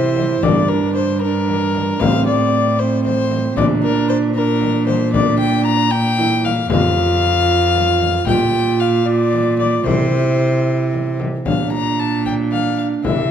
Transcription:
Already playing: C3 E4 C5
0.16 frame drum
0.43 G2 D4 D5, frame drum
0.69 A#4
0.95 C5
1.22 D4 A#4
1.48 frame drum
1.75 frame drum
2.00 A2 C4 F5, frame drum
2.26 D5
2.79 C4 C5
3.05 C5, frame drum
3.31 frame drum
3.57 A#2 D4 D5, frame drum
3.83 A#4
4.09 C5
4.35 D4 A#4
4.61 frame drum
4.87 C5, frame drum
5.13 D4 D5, frame drum
5.40 G5
5.66 A#5
5.91 G5
6.18 E4, frame drum
6.44 F5, frame drum
6.70 F2 F4 F5, frame drum
7.75 frame drum
8.00 frame drum
8.27 A#2 F4 G5, frame drum
8.80 F5
9.06 F4 D5
9.33 frame drum
9.59 D5, frame drum
9.86 C3 E4 C5, frame drum
10.93 frame drum
11.20 frame drum
11.46 A#2 D4 F5, frame drum
11.72 A#5
11.99 A5
12.26 G5, frame drum
12.52 F5, frame drum
12.78 F5
13.04 C3 E4 E5, frame drum

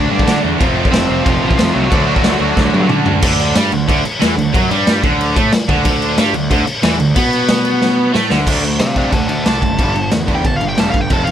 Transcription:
Already playing: D3 A3 D4 D5
0.10 G2 D3 A3 D4 F#4
0.19 kick
0.26 D3 A3 D4 F#4, snare, crash
0.43 E2 D3 A3 D4 F#4
0.59 F1 F2 C3 F3 A3 C4 F4, kick, crash
0.76 F3 A3 C4 F4
0.85 kick
0.92 F1 F3 A3 C4 F4 C5, snare, crash
1.09 F1 F3 A3 C4 F4
1.25 F1 F3 A3 C4 F4, kick, crash
1.42 A1 F3 A3 C4 F4
1.51 kick
1.57 F2 F3 A3 C4 F4, snare, crash
1.73 C2 F3 F#3 A3 C4 F4 F#4
1.89 D2 D3 A3 D4 F#4, kick, crash
2.07 D3 A3 D4 F#4
2.16 kick
2.23 D2 D3 A3 D4 F#4, snare, crash
2.39 D2 D3 A3 D4 F#4
2.56 D2 D3 A3 D4 F#4, kick, snare
2.73 G2 D3 A3 D4 F#4, high tom
2.89 D3 A3 D4 F#4, mid tom
3.05 D2 D3 A3 D4 F#4, floor tom
3.22 D2 D3, kick, crash
3.40 crash
3.55 G2 G3, snare, crash
3.72 D2 D3, crash
3.87 D2 D3, kick, crash
4.05 muted distorted electric guitar stroke, muted picked electric bass stroke, crash
4.19 E2 E3, snare, crash
4.36 D2 D3, crash
4.53 F#2 F#3, kick, crash
4.69 G2 G3, crash
4.87 snare, crash
5.03 D2 D3, kick, crash
5.21 crash
5.35 A2 A3, kick, crash
5.52 muted distorted electric guitar stroke, muted picked electric bass stroke, snare, crash
5.69 D2 D3, kick, crash
5.85 D2 D3, kick, crash
6.02 crash
6.17 G2 G3, snare, crash
6.34 D2 D3, crash
6.50 D2 D3, kick, crash
6.66 muted distorted electric guitar stroke, muted picked electric bass stroke, crash
6.82 E2 E3, snare, crash
6.98 D2 D3, crash
7.15 B2 B3, kick, crash
7.33 crash
7.48 snare, crash
7.65 crash
7.81 snare
8.13 A2 A3, snare
8.29 D2 D3, snare
8.47 D2 D3 A3 D4, kick, crash
8.63 D3 A3, crash
8.79 C3 D3 A3 D5 F5, snare, crash
8.96 D3 A3 D4 D5 F5, kick, crash
9.12 D2 D3 A3 F#5 A5, kick, crash
9.27 D2 D3 A3 F#5 A5, crash
9.45 C2 D3 A3 D4 A5, snare, crash
9.62 F#1 D3 A3, kick, crash
9.78 G1 G2 D3 G3, kick, crash
9.95 G2 D3, crash
10.11 E2 G2 D3, snare, crash
10.27 G2 D3 G3, kick, crash
10.35 G5
10.44 G1 G2 D3 A5, kick, crash
10.56 F5
10.61 G1 G2 D3, crash
10.68 G5
10.78 E1 G2 D3 G3 A5, snare, crash
10.90 F5, crash
10.94 G1 G2 D3, kick
11.01 G5
11.10 F1 F2 C3 F3 A5, kick, crash
11.24 F2 C3 F5, crash

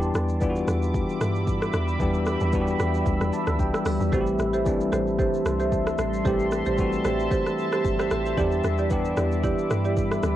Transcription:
Already playing: E2 E3 G3 B3 D4 G4 E5 B5 D6
0.02 shaker
0.14 E2, cross-stick, shaker
0.28 shaker
0.40 E3 G3 B3 D4 F4, kick, shaker
0.50 F#4
0.55 shaker
0.67 E2, cross-stick, shaker
0.82 shaker
0.94 kick, shaker
1.09 shaker
1.21 G2, cross-stick, shaker
1.35 shaker
1.47 kick, shaker
1.62 cross-stick, shaker
1.73 E2, cross-stick, shaker
1.88 shaker
1.99 E2 E3 G3 B3 D4 G4 E6, kick, shaker
2.14 shaker
2.26 cross-stick, shaker
2.41 E2, shaker
2.52 E3 G3 B3 D4 F#4, kick, shaker
2.62 G4
2.67 shaker
2.80 E2, cross-stick, shaker
2.94 shaker
3.06 D2, kick, shaker
3.21 E2, cross-stick, shaker
3.33 A5, shaker
3.47 D2, cross-stick, shaker
3.59 C2 G5, kick, shaker
3.74 cross-stick, shaker
3.86 D2 D5, cross-stick, open hi-hat, shaker
4.01 E2, shaker
4.12 A1 E3 G3 A3 C4 F#4 G4 A4 C5 A5 C6, kick, shaker
4.21 G4
4.27 shaker
4.39 A1, cross-stick, shaker
4.53 G4 A4 C5, shaker
4.64 E3 G3 A3 C4 D4, kick, shaker
4.80 shaker
4.92 A1 G4 A4 C5, cross-stick, shaker
5.07 shaker
5.19 G4 A4 C5, kick, shaker
5.34 shaker
5.45 C2, cross-stick, shaker
5.60 G4 A4 C5, shaker
5.72 kick, shaker
5.87 cross-stick, shaker
5.98 A1, cross-stick, shaker
6.13 shaker
6.24 A1 E3 G3 A3 C4 G4 A4 C5 A5, kick, shaker
6.39 shaker
6.51 cross-stick, shaker
6.66 A1 G4 A4 C5, shaker
6.77 E3 G3 A3 C4 F#4, kick, shaker
6.93 shaker
7.05 A1 G4 A4 C5, cross-stick, shaker
7.20 shaker
7.31 G4 A4 C5, kick, shaker
7.46 cross-stick, shaker
7.58 shaker
7.72 G4 A4 C5, cross-stick, shaker
7.85 G1, kick, shaker
7.99 G4 A4 C5, cross-stick, shaker
8.11 A1 C5 E5, cross-stick, shaker
8.26 A4 C5, shaker
8.36 E2 E3 G3 B3 D4 E4 G4 D5 B5 D6, kick, shaker
8.52 shaker
8.64 E2, cross-stick, shaker
8.78 E4 G4 D5, shaker
8.90 E3 G3 B3 D4 G4, kick, shaker
9.05 shaker
9.17 E2 E4 G4 D5, cross-stick, shaker
9.32 shaker
9.43 E4 G4 D5, kick, shaker
9.58 shaker
9.70 G2, cross-stick, shaker
9.84 E4 G4 D5, shaker
9.97 kick, shaker
10.11 cross-stick, shaker
10.23 D2, cross-stick, shaker

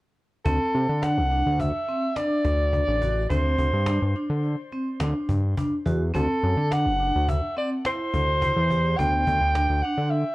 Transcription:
0.45 D2 C4 A4, cajon bass
0.74 C3, cajon slap
0.89 D3
1.03 D4 F#5, cajon slap
1.17 C2
1.31 D4, cajon slap
1.46 D2
1.60 E5, cajon bass
1.88 C4, cajon slap
2.16 D4 D5, cajon slap
2.45 D2, cajon bass, cajon slap
2.73 D4, cajon bass
2.88 A1
3.02 F#4, cajon bass
3.29 D2 C4 C5, cajon bass
3.58 D2, cajon bass
3.73 G2
3.86 D4, cajon slap
4.02 G2
4.15 D4, cajon slap
4.30 D3
4.44 cajon slap
4.72 C4, cajon slap
5.00 D2 D4, cajon slap
5.29 G2, cajon bass
5.57 D4, cajon bass
5.86 E2 F#4, cajon bass
6.14 D2 C4 A4, cajon bass
6.43 F#2, cajon slap
6.57 D3
6.71 D4 F#5, cajon slap
6.86 F#1
7.00 D4, cajon slap
7.15 D2
7.29 E5, cajon bass
7.57 C4 D5, cajon slap
7.85 E4 C5, cajon slap
8.14 D2, cajon bass
8.41 E4, cajon bass
8.56 E2
8.70 G4, cajon bass, cajon slap
8.98 D2 B3 G5, cajon bass
9.27 D2, cajon bass
9.41 D2
9.55 D4, cajon slap
9.69 D2
9.82 D4 F#5, cajon slap
9.98 D3
10.10 E5, cajon slap

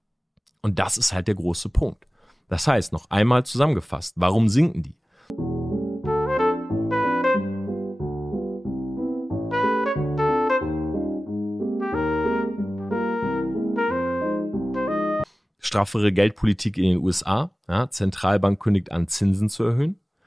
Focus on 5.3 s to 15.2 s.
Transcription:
5.38 E1 E2
5.71 G3 A3 C#4
6.04 D2 A4
6.27 C5
6.36 F3 C4 D4 A4
6.70 A1 A2
6.92 B4
7.02 F3 C4 D4
7.24 C5
7.34 G2
7.67 G3 B3 F4
8.00 D2
8.32 G3 B3 F4
8.65 C2
8.97 B3 C4 E4
9.30 A1
9.52 B4
9.62 A3 C#4 G4
9.86 C#5
9.95 D2 D3
10.19 A4
10.28 C4 D4 F4
10.50 C5
10.61 D#2
10.93 G3 C#4 D#4 F4
11.26 G#2
11.59 G#3 A#3 C4 G4
11.81 G4
11.92 D#2 A#4
12.24 G#3 A#3 C4 G4
12.58 G2
12.79 G4
12.90 G3 A#3 F4 A#4
13.22 C2 E3
13.54 G#3 A#3 C4 E4
13.78 A#4
13.88 F2 C5
14.21 F3 G#3 D#4
14.53 C2 C3
14.75 C5
14.86 F3 G#3 D#4 D#5
15.19 C#2

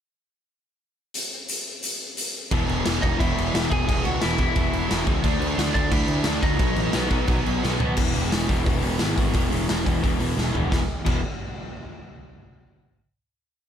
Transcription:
1.14 closed hi-hat
1.48 closed hi-hat
1.83 closed hi-hat
2.17 closed hi-hat
2.51 E1 E2 B2 E3, kick, crash
2.69 E1, crash
2.85 E1 E2 B2 E3, snare, crash
3.02 E1 E2 B2 E3 D#4 D#5, kick, crash
3.19 E1 E2 B2 E3 E4 E5, kick, crash
3.38 E1, crash
3.54 E1 E2 B2 E3, snare, crash
3.71 E1 E2 B2 E3 G#4 G#5, kick, crash
3.87 E1 E2 B2 E3 G#4 G#5, kick, crash
4.04 C#2 F#4 F#5, crash
4.22 E1 E2 B2 E3 E4 E5, snare, crash
4.38 E2 B2 E3, kick, crash
4.56 E1 E2 B2 E3, kick, crash
4.73 E1, crash
4.90 E1 E2 B2 E3, snare, crash
5.07 C#2 E2 B2 E3, kick, crash
5.23 D2 D3 A3 D4, kick, crash
5.40 D2, crash
5.57 D2 D3 A3 D4, snare, crash
5.74 D2 D3 A3 D4 D5, kick, crash
5.91 D2 D3 A3 D4 E4 E5, kick, crash
6.07 D2, crash
6.24 D2 D3 A3 D4, snare, crash
6.42 D2 D3 A3 D4 D#4 D#5, kick, crash
6.59 B1 B2 F#3 B3, kick, crash
6.76 A1, crash
6.93 B1 B2 F#3 B3, snare, crash
7.10 B2 F#3 B3, kick, crash
7.28 B1 B2 F#3 B3, kick, crash
7.46 B1, crash
7.63 B1 B2 F#3 B3, snare
7.80 B2 F#3 B3, floor tom
7.97 E1 E2 B2 E3, kick, crash
8.15 E1 E2 B2 E3, open hi-hat
8.32 E1 E2 B2 E3, snare, open hi-hat
8.49 E1 E2 B2 E3, kick, open hi-hat
8.66 E1 E2 B2 E3, kick, open hi-hat
8.82 E1 E2 B2 E3, open hi-hat
8.99 G#1 E2 B2 E3, snare, open hi-hat
9.18 G#1 E2 B2 E3, kick, open hi-hat
9.33 E1 E2 B2 E3, kick, open hi-hat
9.52 E1 E2 B2 E3, open hi-hat
9.69 E1 E2 B2 E3, snare, open hi-hat
9.85 E1 E2 B2 E3, kick, open hi-hat
10.02 E1 E2 B2 E3, kick, open hi-hat
10.19 E1 E2 B2 E3, open hi-hat
10.37 E1 E2 B2 E3, snare
10.53 E1 E2 B2 E3, floor tom
10.69 E1 E2 B2 E3, kick, snare
11.05 E1 E2 B2 E3, kick, crash

